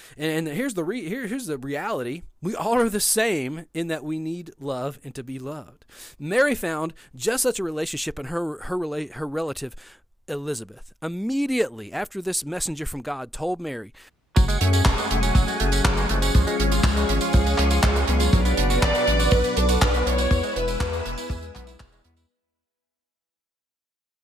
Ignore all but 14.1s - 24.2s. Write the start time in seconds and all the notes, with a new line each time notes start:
14.36 F#1 F#3 F#5 G#5 C#6, kick, closed hi-hat, tambourine
14.48 G#3, closed hi-hat, tambourine
14.61 F#2 F#3 A3 C#4 G#4, closed hi-hat
14.73 C#4, closed hi-hat, tambourine
14.85 E1 F#3, kick, clap, closed hi-hat, tambourine
14.98 G#3, closed hi-hat, tambourine
15.10 E1 F#3 A3 C#4 G#4, closed hi-hat
15.23 C#4, closed hi-hat, tambourine
15.35 F#1 F#3, kick, closed hi-hat, tambourine
15.48 G#3, closed hi-hat, tambourine
15.60 F#1 F#3 A3 C#4 G#4, closed hi-hat
15.72 C#4, closed hi-hat, tambourine
15.85 F#1 F#3, kick, clap, closed hi-hat
15.97 G#3, closed hi-hat, tambourine
16.09 F#1 F3 G#3 A3 C#4 G#4, closed hi-hat
16.22 C#4, closed hi-hat, tambourine
16.34 C#2 F3 G#4 C#5 F5, kick, closed hi-hat, tambourine
16.47 G#3, closed hi-hat, tambourine
16.59 G#1 F3 G#3 C#4 G#4, closed hi-hat
16.72 F4, closed hi-hat, tambourine
16.83 C#2 F3, kick, clap, closed hi-hat, tambourine
16.96 G#3, closed hi-hat, tambourine
17.09 G#1 F3 G#3 C#4 G#4, closed hi-hat
17.21 F4, closed hi-hat, tambourine
17.33 C#2 F3, kick, closed hi-hat, tambourine
17.46 G#3, closed hi-hat, tambourine
17.58 C#2 F3 G#3 C#4 G#4, clap, closed hi-hat
17.70 F4, closed hi-hat, tambourine
17.83 C#2 F3, kick, clap, closed hi-hat
17.96 G#3, closed hi-hat, tambourine
18.08 C#2 B2 F#3 B3 C#4 D4 B4, closed hi-hat
18.20 F4, closed hi-hat, tambourine
18.33 B1 F#3 B4 D5 F#5 D6, kick, closed hi-hat, tambourine
18.45 B3, closed hi-hat, tambourine
18.57 F#1 B2 F#3 B3 D4 B4, closed hi-hat
18.70 F#4, closed hi-hat, tambourine
18.82 A1 F#3 D5, kick, clap, closed hi-hat
18.95 B3, closed hi-hat, tambourine
19.07 A1 B2 F#3 B3 D4 B4, closed hi-hat
19.19 F#4, closed hi-hat, tambourine
19.31 B1 F#3 B4, kick, closed hi-hat, tambourine
19.44 B3, closed hi-hat, tambourine
19.57 B1 B2 F#3 B3 D4 A4 B4, closed hi-hat
19.69 F#4 A4, closed hi-hat, tambourine
19.81 B1 F#3 B4, kick, clap, closed hi-hat
19.94 B3, closed hi-hat, tambourine
20.06 B1 G#3 B3 D4 E4 B4 C#5, closed hi-hat
20.18 F#4, closed hi-hat, tambourine
20.31 E2 E3 B4 E5 G#5 E6, kick, closed hi-hat, tambourine
20.43 G#3, closed hi-hat, tambourine
20.56 E1 G#3 B3 E4 B4, closed hi-hat
20.68 E4, closed hi-hat, tambourine
20.80 E2 E3, kick, clap, closed hi-hat, tambourine
20.93 G#3, closed hi-hat, tambourine
21.05 E1 G#3 B3 E4 B4, closed hi-hat
21.18 E4, closed hi-hat, tambourine
21.30 E2 E3, kick, closed hi-hat, tambourine
21.42 G#3, closed hi-hat, tambourine
21.55 B1 G#3 B3 E4 B4, kick, clap, closed hi-hat
21.67 E4, closed hi-hat, tambourine
21.80 E1 E3, kick, clap, closed hi-hat
21.92 G#3, closed hi-hat, tambourine
22.04 E2 G#3 B3 E4 B4, closed hi-hat
22.16 E4, closed hi-hat, tambourine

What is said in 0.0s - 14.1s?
And, and here's the re- here, here's the reality: we all are the same in that we need love and to be loved. Mary found just such a relationship in her her her relative Elizabeth. Immediately after this messenger from God told Mary